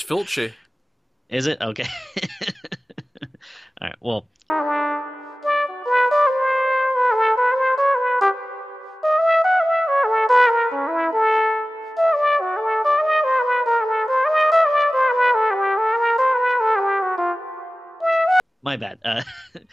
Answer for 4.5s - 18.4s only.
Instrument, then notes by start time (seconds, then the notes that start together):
muted trumpet
Already playing: D#4
4.60 D4
5.44 D5
5.69 F#4
5.86 B4
6.11 D5
6.27 C5
6.96 B4
7.11 A4
7.37 B4
7.52 C5
7.78 C#5
7.95 B4
8.21 G4
9.04 D#5
9.18 E5
9.44 F#5
9.60 E5
9.88 C#5
10.04 A4
10.29 B4
10.47 A#4
10.71 C#4
10.88 E4
11.13 A4
11.98 E5
12.13 D5
12.41 F#4
12.57 A4
12.85 D5
12.98 D#5
13.24 C5
13.39 B4
13.66 A#4
13.81 A4
14.08 C5
14.25 D#5
14.52 E5
14.65 D5
14.93 C5
15.09 B4
15.34 A4
15.51 G4
15.78 A4
15.93 A#4
16.18 C5
16.34 B4
16.61 A4
16.76 G4
17.02 F#4
17.18 F4
18.02 E5
18.28 F#5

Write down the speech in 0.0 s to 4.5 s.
Fulci. is it okay? All right. Well,